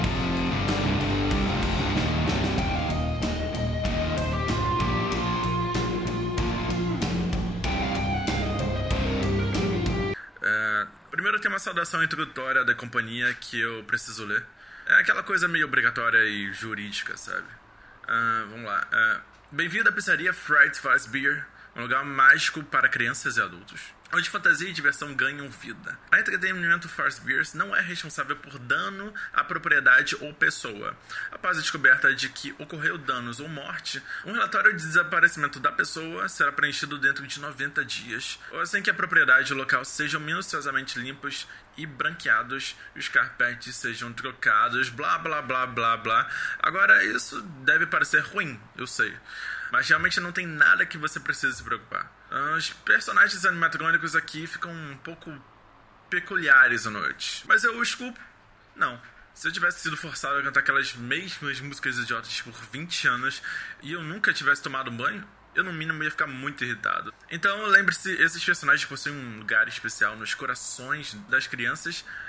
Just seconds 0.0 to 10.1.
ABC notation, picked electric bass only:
X:1
M:4/4
L:1/16
Q:1/4=95
K:Cm
V:1 name="Picked electric bass" clef=bass
F,,,3 G,,,2 C,,, G,,,2 C,, F,,,2 C,,, E,,,2 C,,,2 | E,,,2 E,,,2 E,,,2 E,,,2 E,,,2 E,,,2 C,,,2 B,,,2 | B,,,2 B,,,2 B,,,2 B,,,2 D,,,2 B,,,2 F,,,2 D,,,2 | C,,,2 C,,,2 C,,,2 C,,,2 C,,,2 C,,,2 B,,,4 |]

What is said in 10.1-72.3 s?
É, primeiro tem uma saudação introdutória da companhia que eu preciso ler. É aquela coisa meio obrigatória e jurídica, sabe? Ah, vamos lá. Ah, Bem-vindo à pizzaria Fright Fast Beer, um lugar mágico para crianças e adultos. Onde fantasia e diversão ganham vida. A Entretenimento Fast Beers não é responsável por dano à propriedade ou pessoa. Após a descoberta de que ocorreu danos ou morte, um relatório de desaparecimento da pessoa será preenchido dentro de 90 dias, ou assim que a propriedade e o local sejam minuciosamente limpos e branqueados, os carpetes sejam trocados, blá blá blá blá blá. Agora, isso deve parecer ruim, eu sei. Mas realmente não tem nada que você precise se preocupar. Os personagens animatrônicos aqui ficam um pouco peculiares à noite. Mas eu os culpo? Não. Se eu tivesse sido forçado a cantar aquelas mesmas músicas idiotas por 20 anos e eu nunca tivesse tomado banho, eu no mínimo ia ficar muito irritado. Então lembre-se, esses personagens possuem um lugar especial nos corações das crianças